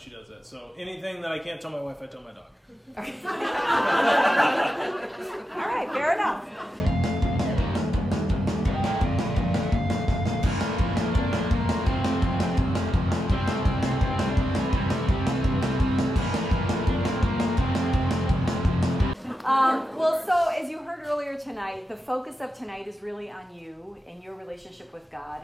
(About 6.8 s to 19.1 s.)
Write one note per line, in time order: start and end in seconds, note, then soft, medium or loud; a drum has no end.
6.86 7.17 F1 loud
6.86 7.03 F2 medium
6.86 7.03 C3 medium
6.86 7.03 F3 medium
6.86 7.03 A3 medium
6.86 7.56 F5 medium
6.86 kick loud
6.86 ride medium
7.04 7.21 F2 medium
7.04 7.21 C3 medium
7.04 7.21 F3 medium
7.04 7.22 A3 medium
7.04 snare loud
7.22 7.52 D2 loud
7.22 7.38 F2 medium
7.22 7.39 C3 medium
7.22 7.39 F3 medium
7.22 7.39 A3 medium
7.22 kick loud
7.22 ride medium
7.39 7.56 F2 medium
7.39 7.56 C3 medium
7.39 7.57 F3 medium
7.39 7.57 A3 medium
7.39 snare loud
7.57 7.73 D#2 medium
7.57 7.74 D#3 loud
7.57 7.75 G3 loud
7.57 7.75 A#3 medium
7.57 7.75 D#4 medium
7.57 kick loud
7.57 ride medium
7.75 7.91 D#2 medium
7.75 7.92 D#3 medium
7.75 7.93 G3 medium
7.75 7.92 A#3 medium
7.75 snare loud
7.93 8.09 D#2 medium
7.93 8.10 D#3 medium
7.93 8.11 G3 medium
7.93 8.10 A#3 medium
7.93 kick loud
7.93 ride medium
8.11 8.27 D#2 medium
8.11 8.28 D#3 medium
8.11 8.29 G3 medium
8.11 8.29 A#3 medium
8.11 snare loud
8.29 8.45 C2 medium
8.29 8.46 D#3 medium
8.29 8.47 G3 medium
8.29 8.46 A#3 medium
8.29 kick loud
8.29 ride medium
8.47 8.63 D#2 medium
8.47 8.64 D#3 medium
8.47 8.64 G3 medium
8.47 8.64 A#3 medium
8.47 snare loud
8.65 8.80 C2 loud
8.65 8.82 D#3 medium
8.65 8.82 G3 medium
8.65 8.82 A#3 medium
8.65 8.84 D#5 medium
8.65 8.83 G5 loud
8.65 kick loud
8.65 ride medium
8.83 8.99 A#1 medium
8.83 9.01 A#2 medium
8.83 9.00 D3 medium
8.83 9.01 F3 loud
8.83 9.01 A#3 medium
8.83 9.00 A#4 medium
8.83 9.03 G5 loud
8.83 snare loud
9.01 9.16 F2 medium
9.01 9.18 A#2 medium
9.01 9.17 D3 medium
9.01 9.18 F3 medium
9.01 9.18 D5 medium
9.01 9.18 F5 medium
9.01 kick loud
9.01 ride medium
9.19 9.35 A#1 medium
9.19 9.36 A#2 medium
9.19 9.36 D3 medium
9.19 9.36 F3 medium
9.19 9.35 D5 medium
9.19 9.34 F5 medium
9.19 snare loud
9.35 9.52 A#1 medium
9.35 9.54 A#2 medium
9.35 9.54 D3 medium
9.35 9.54 F3 loud
9.35 9.53 D5 medium
9.35 9.54 F5 medium
9.35 kick loud
9.35 ride medium
9.54 9.70 A#1 medium
9.54 9.71 A#2 medium
9.54 9.71 D3 medium
9.54 9.71 F3 medium
9.54 9.72 D5 medium
9.54 9.73 F5 loud
9.54 snare loud
9.72 10.02 A#1 loud
9.72 9.89 A#2 medium
9.72 9.90 D3 medium
9.72 9.89 F3 loud
9.72 10.43 F5 loud
9.72 kick loud
9.72 ride medium
9.90 10.07 A#2 medium
9.90 10.08 D3 medium
9.90 10.07 F3 medium
9.90 snare loud
10.08 10.38 A#1 loud
10.08 10.25 A#2 medium
10.08 10.25 D3 medium
10.08 10.25 F3 medium
10.08 kick loud
10.08 snare medium
10.26 10.41 A#2 medium
10.26 10.43 D3 medium
10.26 10.43 F3 medium
10.26 snare loud
10.42 10.56 A#1 loud
10.42 11.32 A#2 medium
10.42 11.13 E3 medium
10.42 11.32 F3 loud
10.42 11.30 A#3 loud
10.42 11.13 E4 loud
10.42 kick loud
10.42 crash loud
10.47 11.87 D4 loud
10.47 11.88 F4 loud
10.61 10.74 A#2 medium
10.61 snare loud
10.78 10.91 A#1 medium
10.78 kick loud
10.78 ride medium
10.97 11.10 A#1 loud
10.97 snare loud
11.13 11.27 F2 loud
11.13 11.51 D4 loud
11.13 kick loud
11.13 ride medium
11.17 11.50 D5 medium
11.31 11.46 A#1 medium
11.31 11.48 A#2 medium
11.31 11.50 F3 medium
11.31 11.49 A#3 medium
11.31 snare loud
11.49 11.75 E1 loud
11.49 11.85 A#2 medium
11.49 11.86 F3 medium
11.49 11.84 A#3 medium
11.49 kick loud
11.49 ride medium
11.53 11.87 A#3 loud
11.53 11.86 A#4 medium
11.69 snare loud
11.84 11.99 F1 medium
11.84 12.74 F2 medium
11.84 12.75 C3 loud
11.84 13.29 A3 loud
11.84 12.53 C4 medium
11.84 12.55 C5 medium
11.84 kick loud
11.84 ride medium
11.89 12.74 F3 loud
11.89 13.31 C4 loud
11.89 13.30 F4 loud
12.04 12.17 F2 medium
12.04 snare loud
12.22 12.35 F1 medium
12.22 kick loud
12.22 ride medium
12.39 12.52 F1 loud
12.39 snare loud
12.57 12.70 C2 loud
12.57 kick loud
12.57 ride medium
12.75 12.88 F1 medium
12.75 12.91 F2 medium
12.75 12.94 C3 medium
12.75 12.93 F3 medium
12.75 snare loud
12.92 13.17 F1 loud
12.92 13.28 F2 medium
12.92 13.27 C3 medium
12.92 13.30 F3 loud
12.92 kick loud
12.92 ride medium
13.12 snare loud
13.29 13.42 C2 loud
13.29 14.17 C3 medium
13.29 14.18 G3 loud
13.29 14.17 C4 loud
13.29 14.72 E4 loud
13.29 13.98 C5 medium
13.29 kick loud
13.29 ride medium
13.34 14.04 C4 medium
13.48 13.59 C3 medium
13.48 snare loud
13.65 13.77 C2 medium
13.65 kick loud
13.65 ride medium
13.83 13.95 C2 loud
13.83 snare loud
14.01 14.13 G2 medium
14.01 14.28 C4 medium
14.01 14.27 C5 medium
14.01 kick loud
14.01 ride medium
14.18 14.31 C2 medium
14.18 14.36 G3 medium
14.18 14.35 C4 medium
14.18 snare loud
14.22 14.34 C3 medium
14.29 14.57 D4 loud
14.29 14.54 D5 medium
14.35 14.61 C2 loud
14.35 14.69 C3 medium
14.35 14.71 G3 medium
14.35 14.72 C4 medium
14.35 kick loud
14.35 ride medium
14.55 14.73 E3 medium
14.55 14.73 E4 loud
14.55 snare loud
14.70 14.84 C2 medium
14.70 15.60 C3 medium
14.70 15.61 G3 loud
14.70 kick loud
14.70 ride medium
14.75 15.07 E3 medium
14.75 15.60 C4 loud
14.75 16.15 E4 loud
14.75 15.11 E4 loud
14.90 15.03 C3 medium
14.90 snare loud
15.08 15.20 C2 medium
15.08 15.26 G3 medium
15.08 15.26 G4 loud
15.08 kick loud
15.08 ride medium
15.26 15.38 C2 loud
15.26 15.60 E3 medium
15.26 15.60 E4 medium
15.26 snare loud
15.44 15.56 G2 medium
15.44 kick loud
15.44 ride medium
15.61 15.73 C2 loud
15.61 15.95 E3 medium
15.61 15.79 G3 medium
15.61 15.78 C4 medium
15.61 15.95 E4 loud
15.61 snare loud
15.66 15.78 C3 medium
15.79 16.04 C2 loud
15.79 16.14 C3 medium
15.79 16.14 G3 medium
15.79 16.15 C4 medium
15.79 kick loud
15.79 ride medium
15.99 snare loud
16.14 16.28 A#1 loud
16.14 17.03 A#2 medium
16.14 16.84 E3 medium
16.14 17.03 F3 loud
16.14 17.02 A#3 loud
16.14 17.58 D4 loud
16.14 kick loud
16.14 crash loud
16.18 16.88 E4 medium
16.33 16.45 A#2 medium
16.33 snare loud
16.51 16.63 A#1 medium
16.51 kick loud
16.51 ride medium
16.69 16.81 A#1 loud
16.69 snare loud
16.87 16.99 F2 loud
16.87 17.06 D4 medium
16.87 17.05 D5 medium
16.87 kick loud
16.87 ride medium
17.04 17.16 A#1 medium
17.04 17.20 A#2 medium
17.04 17.21 F3 medium
17.04 17.21 A#3 medium
17.04 17.22 C4 medium
17.04 17.22 C5 medium
17.04 snare loud
17.21 17.46 G1 loud
17.21 17.56 A#2 medium
17.21 17.57 F3 medium
17.21 17.58 A#3 medium
17.21 17.56 A#4 medium
17.21 kick loud
17.21 ride medium
17.25 17.58 A#3 medium
17.40 snare loud
17.57 17.70 F1 loud
17.57 18.46 F2 medium
17.57 18.46 C3 loud
17.57 18.44 F3 loud
17.57 19.01 A3 loud
17.57 18.25 C4 medium
17.57 19.02 C4 loud
17.57 18.26 C5 medium
17.57 kick loud
17.57 ride medium
17.75 17.88 F2 medium
17.75 snare loud
17.93 18.06 F1 medium
17.93 kick loud
17.93 ride medium
18.11 18.24 F1 loud
18.11 snare loud
18.29 18.41 C2 loud
18.29 kick loud
18.29 ride medium
18.45 18.59 F1 medium
18.45 18.63 C3 medium
18.45 18.63 F3 medium
18.45 snare loud
18.49 18.62 F2 medium
18.63 18.88 F1 loud
18.63 18.99 F2 medium
18.63 18.97 C3 medium
18.63 19.00 F3 medium
18.63 kick loud
18.63 ride medium
18.83 snare loud
18.98 19.12 C2 medium
18.98 19.13 C3 medium
18.98 19.13 E3 medium
18.98 19.13 G3 loud
18.98 19.13 C4 loud
18.98 19.13 E4 loud
18.98 kick loud
18.98 ride medium
19.02 19.13 E4 loud